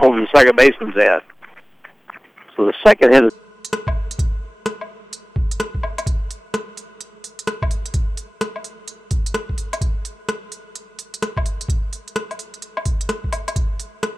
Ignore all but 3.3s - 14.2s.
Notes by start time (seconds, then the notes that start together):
3.65 closed hi-hat
3.73 cross-stick, closed hi-hat
3.87 kick, low woodblock
4.11 closed hi-hat
4.19 kick, closed hi-hat
4.66 cross-stick, closed hi-hat
4.81 low woodblock
5.13 closed hi-hat
5.36 kick
5.51 closed hi-hat
5.60 cross-stick, closed hi-hat
5.74 kick
5.83 low woodblock
5.98 closed hi-hat, low woodblock
6.06 kick, closed hi-hat
6.31 open hi-hat
6.54 cross-stick, closed hi-hat
6.77 open hi-hat
7.01 closed hi-hat
7.24 open hi-hat
7.39 closed hi-hat
7.47 cross-stick, closed hi-hat
7.62 kick, low woodblock
7.71 open hi-hat
7.86 closed hi-hat
7.94 kick, closed hi-hat
8.17 open hi-hat
8.41 cross-stick, closed hi-hat
8.56 low woodblock
8.64 open hi-hat
8.88 closed hi-hat
9.11 kick, open hi-hat
9.26 closed hi-hat
9.34 cross-stick, closed hi-hat
9.49 kick
9.58 open hi-hat
9.73 closed hi-hat, low woodblock
9.81 kick, closed hi-hat
10.05 open hi-hat
10.29 cross-stick, closed hi-hat
10.52 open hi-hat
10.75 closed hi-hat
10.99 open hi-hat
11.14 closed hi-hat
11.22 cross-stick, closed hi-hat
11.37 kick, low woodblock
11.46 open hi-hat
11.61 closed hi-hat
11.68 kick, closed hi-hat
11.93 open hi-hat
12.08 closed hi-hat
12.16 cross-stick, closed hi-hat
12.31 open hi-hat, low woodblock
12.39 open hi-hat
12.54 closed hi-hat
12.62 closed hi-hat
12.77 low woodblock
12.85 kick, open hi-hat
13.01 closed hi-hat
13.09 cross-stick, closed hi-hat
13.24 kick
13.33 open hi-hat, low woodblock
13.48 closed hi-hat, low woodblock
13.56 kick, closed hi-hat
13.79 open hi-hat
14.03 cross-stick, closed hi-hat